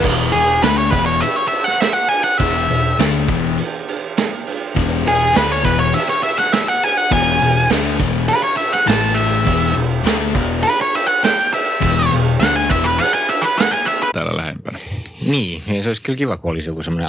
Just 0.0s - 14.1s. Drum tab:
CC |x-x-x-x-x-x-x-x-|x-x-x-x-x-x-x-x-|x-x-x-x-x-x-x-x-|x-x-x-x-x-x-x-x-|
SD |----o------oo---|----o-------o---|----o------oo---|----o------oo---|
BD |o-----o---------|o-----o---------|o-----o---------|o-----o---------|

CC |x-x-x-x-x-x-x-x-|x-x-x-x-x-x-x-x-|
SD |----o-------o---|----o-------o---|
BD |o-----o---------|o-----o---------|